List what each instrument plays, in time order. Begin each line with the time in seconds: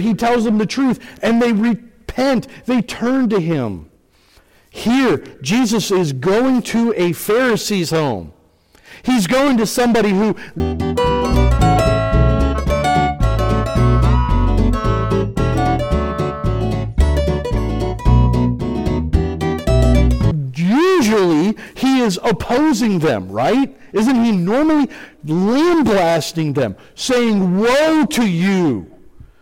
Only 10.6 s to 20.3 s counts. Already playing: upright bass E2, steel-string acoustic guitar E3 B3 D4 G4
10.80 steel-string acoustic guitar E3 B3 D4 G4
10.97 cor anglais G3, steel-string acoustic guitar B4
11.04 upright bass C#2, steel-string acoustic guitar E3 B3 D4 G4
11.22 cor anglais A3, steel-string acoustic guitar B3 D4 G4 C#5
11.31 upright bass B1, steel-string acoustic guitar E3 B3 D4 G4, cor anglais B3
11.36 steel-string acoustic guitar D5
11.51 cor anglais C#4, steel-string acoustic guitar E5
11.59 upright bass A1, steel-string acoustic guitar C#3 E3 A3 C#4 A4 F#5, cor anglais C#4
11.76 cor anglais C#4, steel-string acoustic guitar E5
11.86 upright bass A1, steel-string acoustic guitar C#3 E3 A3 C#4 A4
12.12 upright bass B1, steel-string acoustic guitar C#3 E3 A3 C#4 A4
12.29 steel-string acoustic guitar A3 C#4 A4
12.38 upright bass C#2, steel-string acoustic guitar C#3 E3 A3 C#4 A4
12.54 cor anglais A3, steel-string acoustic guitar C#5
12.66 upright bass D2, steel-string acoustic guitar D3 F#3 A3 C#4 F#4 D5, cor anglais A3
12.83 cor anglais D4, steel-string acoustic guitar F#5
12.95 steel-string acoustic guitar D3 F#3 A3 C#4 F#4
13.20 upright bass A1, steel-string acoustic guitar D3 F#3 A3 C#4 F#4 E5, cor anglais C#4
13.37 cor anglais A3, steel-string acoustic guitar A3 C#4 F#4 D5
13.49 steel-string acoustic guitar D3 F#3 A3 C#4 F#4
13.66 cor anglais C#4, steel-string acoustic guitar E5
13.75 upright bass B1, steel-string acoustic guitar B2 F#3 A3 D4 F#4 C#5, cor anglais A3
14.02 steel-string acoustic guitar B2 F#3 A3 D4 F#4 B4, cor anglais F#3
14.29 upright bass F#1, steel-string acoustic guitar B2 F#3 A3 D4 F#4
14.47 steel-string acoustic guitar A3 D4 F#4
14.57 steel-string acoustic guitar B2 F#3 A3 D4 F#4
14.72 cor anglais A3, steel-string acoustic guitar C#5
14.84 upright bass A1, steel-string acoustic guitar E3 G3 C#4 E4 A4
15.10 steel-string acoustic guitar E3 G3 C#4 E4 A4
15.37 upright bass E1, steel-string acoustic guitar E3 G3 C#4 E4 A4 E5, cor anglais C#4
15.53 steel-string acoustic guitar C#4 E4 A4, cor anglais D4
15.57 steel-string acoustic guitar F#5
15.65 steel-string acoustic guitar E3 G3 C#4 E4 A4
15.79 cor anglais A3, steel-string acoustic guitar D5
15.91 upright bass D2, steel-string acoustic guitar D3 F#3 A3 C#4 F#4
16.18 steel-string acoustic guitar D3 F#3 A3 C#4 F#4
16.44 upright bass A1, steel-string acoustic guitar D3 F#3 A3 C#4 F#4
16.61 steel-string acoustic guitar A3 C#4 F#4
16.71 steel-string acoustic guitar D3 F#3 A3 C#4 F#4
16.98 upright bass D2, steel-string acoustic guitar D3 F#3 A3 D4 F#4 B4 E5
17.17 steel-string acoustic guitar D5
17.27 steel-string acoustic guitar D3 F#3 A3 D4 F#4 B4
17.45 steel-string acoustic guitar B4
17.51 upright bass A1, steel-string acoustic guitar D3 F#3 A3 D4 F#4 B4
17.56 steel-string acoustic guitar C#5
17.69 steel-string acoustic guitar A3 D4 F#4 B4
17.80 steel-string acoustic guitar D3 F#3 A3 D4 F#4 B4
17.99 steel-string acoustic guitar B4
18.05 upright bass B1, steel-string acoustic guitar B2 F#3 A3 D#4 F#4
18.33 steel-string acoustic guitar B2 F#3 A3 D#4 F#4
18.59 upright bass C#2, steel-string acoustic guitar B2 F#3 A3 D#4 F#4
18.75 steel-string acoustic guitar A3 D#4 F#4
18.86 upright bass D#2, steel-string acoustic guitar B2 F#3 A3 D#4 F#4
19.13 upright bass E2, steel-string acoustic guitar E3 B3 D4 G4
19.41 steel-string acoustic guitar E3 B3 D4 G4
19.58 steel-string acoustic guitar D5
19.67 upright bass B1, steel-string acoustic guitar E3 B3 D4 G4 E5
19.82 steel-string acoustic guitar B3 D4 G4 E5
19.95 steel-string acoustic guitar E3 B3 D4 G4 D5
20.11 steel-string acoustic guitar C#5
20.21 upright bass A1, steel-string acoustic guitar C#3 E3 A3 C#4 A4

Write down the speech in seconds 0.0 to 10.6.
He tells them the truth. And they repent, they turn to him. Here, Jesus is going to a Pharisee's home. He's going to somebody who